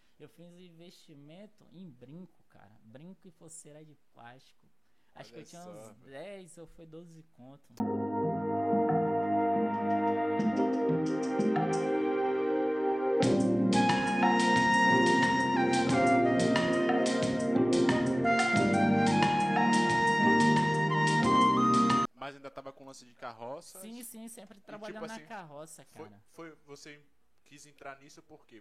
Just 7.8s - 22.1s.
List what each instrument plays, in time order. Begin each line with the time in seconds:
Already playing: tine electric piano G#2 C4 D#4 G4 G#4 A#4, analog synth pad G#3 D#4 A#4 F5 A#5
7.89 cabasa
8.06 cabasa
8.23 low conga
8.39 cabasa
8.56 cabasa
8.73 high conga, cabasa
8.89 low conga, low woodblock
9.07 cabasa
9.23 cabasa
9.40 cabasa
9.56 high conga
9.74 cabasa
9.90 cabasa
10.07 cabasa
10.39 high conga, cabasa
10.53 tine electric piano C4 D#4, analog synth pad G4 C5 G5, cabasa
10.57 tine electric piano G4 A#4
10.73 cabasa
10.89 low conga
11.06 cabasa
11.23 cabasa
11.39 high conga, cabasa
11.56 low conga, low woodblock
11.73 cabasa
13.20 fingered electric bass A#1, analog synth pad C#3 A#3 F4 A#4 C5, tine electric piano C4 C#4, kick, open hi-hat, cabasa
13.24 tine electric piano G3 F4
13.40 cabasa
13.73 fingered electric bass A#1, flute G#5, open hi-hat, cabasa
13.89 kick, cross-stick, open hi-hat, cabasa
14.07 cabasa
14.22 flute A#5, low woodblock
14.40 open hi-hat, cabasa
14.56 kick, open hi-hat, cabasa
14.74 cabasa
14.87 fingered electric bass A#1, tine electric piano C4 C#4
14.91 tine electric piano F4 G4
15.06 fingered electric bass F1, open hi-hat, cabasa
15.23 kick, cross-stick, open hi-hat, cabasa
15.40 cabasa
15.57 flute G5
15.73 open hi-hat, cabasa
15.87 fingered electric bass A#1, tine electric piano C4 C#4 F4, flute G5, kick, open hi-hat, cabasa
15.93 tine electric piano G4, flute F5
16.07 cabasa
16.24 flute D#5
16.40 fingered electric bass A#1, open hi-hat, cabasa
16.56 kick, cross-stick, open hi-hat, cabasa
16.73 cabasa
16.89 low woodblock
17.06 open hi-hat, cabasa
17.23 kick, open hi-hat, cabasa
17.40 cabasa
17.55 fingered electric bass A#1, tine electric piano C4 C#4 F4 G4
17.73 fingered electric bass F1, open hi-hat, cabasa
17.89 flute D#5, kick, cross-stick, open hi-hat, cabasa
18.06 cabasa
18.24 analog synth pad D#3 F3 F4, flute F5
18.39 open hi-hat, cabasa, low woodblock
18.53 fingered electric bass G#1, tine electric piano G#3 A#3, kick, open hi-hat, cabasa
18.57 tine electric piano G3 D#4
18.74 flute G5, cabasa
19.06 fingered electric bass G#1, flute A#5, open hi-hat, cabasa
19.11 flute G#5
19.23 kick, cross-stick, open hi-hat, cabasa
19.40 cabasa
19.56 flute A#5, low woodblock
19.73 open hi-hat, cabasa
19.90 kick, open hi-hat, cabasa
20.07 cabasa
20.20 fingered electric bass G#1, tine electric piano G#3 A#3
20.24 tine electric piano D#4 G4
20.40 fingered electric bass D#2, open hi-hat, cabasa
20.56 kick, cross-stick, open hi-hat, cabasa
20.74 cabasa
20.90 flute C6
20.94 flute A#5
21.07 open hi-hat, cabasa
21.20 fingered electric bass C2, analog synth pad C3 G3 D#4, tine electric piano A#3 C4, kick, open hi-hat, cabasa
21.24 tine electric piano D#4 G4, flute C6
21.41 cabasa
21.57 flute D#6
21.74 fingered electric bass C2, open hi-hat, cabasa
21.90 kick, cross-stick, open hi-hat, cabasa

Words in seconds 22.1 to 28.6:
Mas ainda tava com lance de carroça. Sim, sim, sempre trabalhando assim, na carroça, Foi, cara. foi, você quis entrar nisso por quê?